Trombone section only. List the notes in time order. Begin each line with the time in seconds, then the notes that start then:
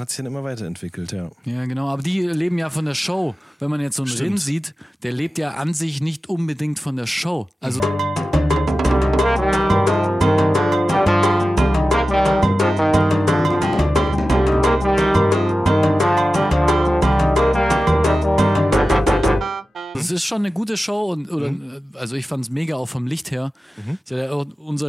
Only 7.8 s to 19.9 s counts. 8.86 D3 G3
9.20 G3 A#3
9.38 D#3 G3
9.89 C3 F3
10.23 C3 D#3
10.56 D3 F3
10.90 D3 G3
11.07 D3 F3
11.59 D3 G3
11.93 G3 A#3
12.10 D#3 G3
12.62 C3 F3
12.78 C3 D#3
13.30 D3 F3
13.47 D3 F3
14.32 D3 G3
14.66 G3 A#3
14.83 D#3 G3
15.34 C3 F3
15.68 C3 D#3
16.01 D3 F3
16.35 D3 G3
16.52 D3 F3
17.03 D3 G3
17.37 G3 A#3
17.54 G3 A#3
18.05 D#3 G3
18.23 D#3 G3
18.74 D3 F3 G3
18.90 D3 F3 G3
19.07 D3 F3 G3
19.24 D3 F3 G3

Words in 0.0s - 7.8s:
hat sich dann immer weiterentwickelt, ja. Ja, genau. Aber die leben ja von der Show. Wenn man jetzt so einen Stimmt. Rin sieht, der lebt ja an sich nicht unbedingt von der Show. Also